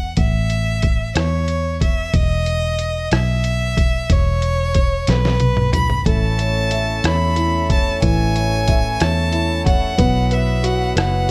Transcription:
Already playing: fingered electric bass E2, violin F#5
0.17 fingered electric bass A1, violin E5, kick, closed hi-hat
0.50 closed hi-hat
0.82 kick, closed hi-hat
1.16 fingered electric bass E2, violin C#5, cross-stick, closed hi-hat
1.48 closed hi-hat
1.81 violin E5, kick, closed hi-hat
2.14 fingered electric bass E1, violin D#5, kick, closed hi-hat
2.46 closed hi-hat
2.79 closed hi-hat
3.12 fingered electric bass B1, violin E5, cross-stick, closed hi-hat
3.44 closed hi-hat
3.77 kick, closed hi-hat
4.10 fingered electric bass E1, violin C#5, kick, closed hi-hat
4.42 closed hi-hat
4.74 kick, closed hi-hat
5.07 fingered electric bass B1, violin B4, snare, closed hi-hat
5.25 snare
5.40 closed hi-hat, high tom
5.57 mid tom
5.73 violin B5, closed hi-hat, mid tom
5.90 floor tom
6.06 fingered electric bass A1, grand piano A3, tonewheel organ A3 C#4 E4, violin A5, kick, closed hi-hat
6.38 grand piano C#5, closed hi-hat
6.71 grand piano E5, closed hi-hat
7.04 fingered electric bass E2, grand piano C#5, violin B5, cross-stick, closed hi-hat
7.36 grand piano E4, closed hi-hat
7.69 grand piano C#5, violin A5, kick, closed hi-hat
8.02 fingered electric bass A1, grand piano E3, violin G#5, kick, closed hi-hat
8.36 grand piano C#5, closed hi-hat
8.68 grand piano E5, kick, closed hi-hat
9.00 fingered electric bass E2, grand piano C#5, violin A5, cross-stick, closed hi-hat
9.32 grand piano E4, closed hi-hat
9.66 grand piano C#5, violin F#5, kick, closed hi-hat
9.98 fingered electric bass B1, tonewheel organ F#3 B3, grand piano B3, kick, closed hi-hat
10.31 grand piano B4, violin E5, closed hi-hat
10.63 grand piano F#4, violin F#5, closed hi-hat
10.96 fingered electric bass F#1, grand piano B4, violin F#5, cross-stick, closed hi-hat

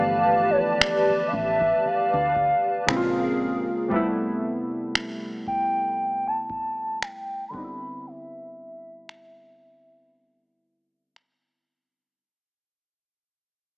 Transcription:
Already playing: fingered electric bass G1, synth keys D3 E3 F3 A3 B3, analog synth pad G4 B4 D5 A5, soft synth lead F5
0.51 soft synth lead C#5
0.59 soft synth lead D5
0.81 finger snap
1.10 muted fingered electric bass stroke
1.28 soft synth lead F5
1.33 fingered electric bass A1, analog synth pad D5, soft synth lead E5, kick
1.61 kick
1.85 soft synth lead F5, muted fingered electric bass stroke
2.13 fingered electric bass D2
2.36 kick
2.86 fingered electric bass A#1, synth keys C#3 G#3 A#3 C4 E4, analog synth pad G#4 A#4 F5, finger snap
2.97 synth keys F4
3.88 synth keys C3 G3 A3, kick
3.94 synth keys B3 E4
4.95 finger snap
5.47 soft synth lead G5, kick
6.28 soft synth lead A5
6.50 soft synth lead A5, kick
7.02 soft synth lead G5, finger snap
7.48 synth keys D3, soft synth lead C6
7.52 synth keys G3 B3 C4, soft synth lead B5, kick
7.58 synth keys D#4
7.64 synth keys E4
8.07 soft synth lead E5
9.09 finger snap
11.16 finger snap

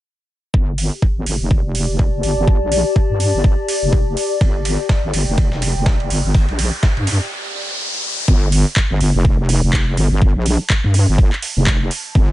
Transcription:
0.54 wobble bass G1, ambient pad G4, kick
0.78 open hi-hat
1.02 kick
1.16 wobble bass G1
1.23 wobble bass G1, ambient pad D5, open hi-hat
1.41 wobble bass F1
1.48 ambient pad A5, kick
1.75 open hi-hat
1.89 wobble bass F1
1.99 kick
2.23 wobble bass G1, open hi-hat
2.37 wobble bass G1
2.48 kick
2.62 wobble bass A#1
2.72 open hi-hat
2.96 kick
3.10 wobble bass G2
3.20 open hi-hat
3.34 wobble bass G1
3.44 kick
3.68 open hi-hat
3.83 wobble bass F1
3.93 kick
4.17 open hi-hat
4.40 wobble bass G1, ambient pad G5, kick, ride, riser
4.65 open hi-hat, ride
4.89 kick, snare, ride
5.03 wobble bass G1
5.13 wobble bass G1, open hi-hat, ride
5.28 wobble bass F1
5.38 kick, ride
5.52 snare
5.62 open hi-hat, ride
5.76 wobble bass F1
5.86 kick, snare, ride
6.00 ride
6.10 wobble bass G1, open hi-hat
6.25 wobble bass G1
6.34 kick, open hi-hat
6.49 wobble bass A#1, ride
6.59 open hi-hat, ride
6.83 kick, snare, ride
6.97 wobble bass G2, ride
7.07 snare, open hi-hat, ride
8.28 wobble bass G1, kick
8.52 open hi-hat
8.76 kick, clap
8.91 wobble bass G1
9.01 wobble bass G1, open hi-hat
9.15 wobble bass F1
9.25 kick
9.49 open hi-hat
9.63 wobble bass F1
9.73 ambient pad A5, kick, clap
9.97 wobble bass G1, open hi-hat
10.12 wobble bass G1
10.22 kick
10.36 wobble bass A#1
10.46 open hi-hat
10.70 kick, clap
10.84 wobble bass G2
10.94 open hi-hat
11.08 wobble bass G1
11.18 kick
11.33 clap
11.42 open hi-hat
11.57 wobble bass F1
11.67 kick, clap
11.91 open hi-hat
12.15 wobble bass G1, kick

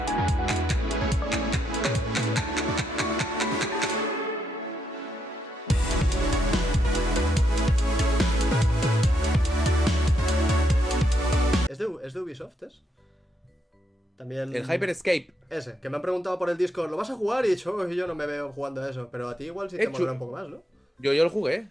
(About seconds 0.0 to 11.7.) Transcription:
Already playing: 808-style bass E1, ambient pad D3 G#3 B3 E4 F#4, supersaw synth G#3 D4 E4 F#4 B4, riser
0.07 synth pluck G#5, closed hi-hat
0.18 808-style bass E2, supersaw synth G#3 D4 E4 F#4 B4
0.28 kick, closed hi-hat
0.39 synth pluck F#5
0.49 808-style bass E2, supersaw synth G#3 D4 E4 F#4 B4, clap, closed hi-hat
0.53 closed hi-hat
0.56 closed hi-hat
0.70 808-style bass A1, ambient pad C#3 A3, supersaw synth A3 C#4 E4 G#4 B4, kick, clap, closed hi-hat
0.91 closed hi-hat
1.01 808-style bass A1, supersaw synth A3 C#4 E4 G#4 C#5
1.12 kick, closed hi-hat
1.22 synth pluck D5
1.32 808-style bass A1, supersaw synth A3 C#4 E4 G#4 C#5, clap, closed hi-hat
1.53 808-style bass A1, supersaw synth A3 C#4 E4 G#4 B4, kick, clap, closed hi-hat
1.74 closed hi-hat
1.84 808-style bass A2, supersaw synth A3 C#4 E4 G#4 B4, synth pluck C#5, clap
1.95 kick, closed hi-hat
2.16 808-style bass A2, supersaw synth A3 C#4 E4 G#4 B4, clap, closed hi-hat
2.19 closed hi-hat
2.23 closed hi-hat
2.37 808-style bass D2, ambient pad D3 F#3 A3 C#4 E4, supersaw synth A3 D4 E4 F#4 C#5, synth pluck A5, kick, clap, closed hi-hat
2.58 clap, closed hi-hat
2.68 808-style bass D2, supersaw synth A3 D4 E4 F#4 D5
2.78 kick, clap, closed hi-hat
2.99 808-style bass D2, supersaw synth A3 D4 E4 F#4 D5, synth pluck C#6, clap, closed hi-hat
3.20 808-style bass D2, supersaw synth A3 D4 E4 F#4 C#5, synth pluck A5, kick, clap, closed hi-hat
3.41 synth pluck B5, clap, closed hi-hat
3.51 808-style bass D2, supersaw synth A3 D4 E4 F#4 C#5
3.62 kick, clap, closed hi-hat
3.72 synth pluck A5
3.83 808-style bass D2, supersaw synth A3 D4 E4 F#4 C#5, clap, closed hi-hat
3.86 closed hi-hat
3.90 closed hi-hat
4.04 ambient pad D3 A3 B3 F#4
5.70 808-style bass E1, supersaw synth G#3 D4 E4 F#4 B4, synth pluck B4, kick, closed hi-hat, crash, impact
5.91 closed hi-hat
6.01 808-style bass E1, supersaw synth G#3 D4 E4 F#4 C#5, synth pluck C#5, kick
6.12 closed hi-hat
6.32 808-style bass E1, supersaw synth G#3 D4 E4 F#4 C#5, synth pluck C#5, closed hi-hat
6.53 808-style bass E1, supersaw synth G#3 D4 E4 F#4 B4, synth pluck B4, snare, closed hi-hat
6.74 kick, closed hi-hat
6.85 808-style bass E1, supersaw synth G#3 D4 E4 F#4 B4, synth pluck B4
6.95 closed hi-hat
7.16 808-style bass E2, supersaw synth G#3 D4 E4 F#4 B4, synth pluck B4, closed hi-hat
7.37 808-style bass A1, supersaw synth A3 C#4 E4 G#4 B4, synth pluck B4, kick, closed hi-hat
7.57 closed hi-hat
7.68 808-style bass A1, supersaw synth A3 C#4 E4 G#4 C#5, synth pluck C#5, kick
7.78 closed hi-hat
7.99 808-style bass A1, supersaw synth A3 C#4 E4 G#4 C#5, synth pluck C#5, closed hi-hat
8.20 808-style bass A1, supersaw synth A3 C#4 E4 G#4 B4, synth pluck B4, snare, closed hi-hat
8.41 closed hi-hat
8.51 808-style bass A2, supersaw synth A3 C#4 E4 G#4 B4, synth pluck B4
8.62 kick, closed hi-hat
8.82 808-style bass A2, supersaw synth A3 C#4 E4 G#4 B4, synth pluck B4, closed hi-hat
9.03 808-style bass D2, supersaw synth A3 D4 E4 F#4 C#5, synth pluck C#5, kick, closed hi-hat
9.24 closed hi-hat
9.35 808-style bass D2, supersaw synth A3 D4 E4 F#4 D5, synth pluck D5, kick
9.45 closed hi-hat
9.66 808-style bass D2, supersaw synth A3 D4 E4 F#4 D5, synth pluck D5, closed hi-hat
9.87 808-style bass D2, supersaw synth A3 D4 E4 F#4 C#5, synth pluck C#5, snare, closed hi-hat
10.07 kick, closed hi-hat
10.18 808-style bass D2, supersaw synth A3 D4 E4 F#4 C#5, synth pluck C#5
10.28 closed hi-hat
10.49 808-style bass D2, supersaw synth A3 D4 E4 F#4 C#5, synth pluck C#5, closed hi-hat
10.70 808-style bass B1, supersaw synth B3 D4 F#4 A4 C#5, synth pluck C#5, kick, closed hi-hat
10.91 closed hi-hat
11.01 808-style bass B1, supersaw synth B3 F#4, synth pluck D5, kick
11.12 closed hi-hat
11.32 808-style bass B1, supersaw synth B3 D4 F#4 A4 D5, synth pluck D5, closed hi-hat
11.53 808-style bass B1, supersaw synth B3 D4 F#4 A4 C#5, synth pluck C#5, snare, closed hi-hat

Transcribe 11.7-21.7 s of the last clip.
¿Es de, es de Ubisoft? ¿es? También. El Hyper Escape. Ese, que me han preguntado por el Discord, ¿lo vas a jugar? Y he dicho, "Oh, yo no me veo jugando a eso. Pero a ti igual sí te molará un poco más, ¿no? Yo, yo lo jugué.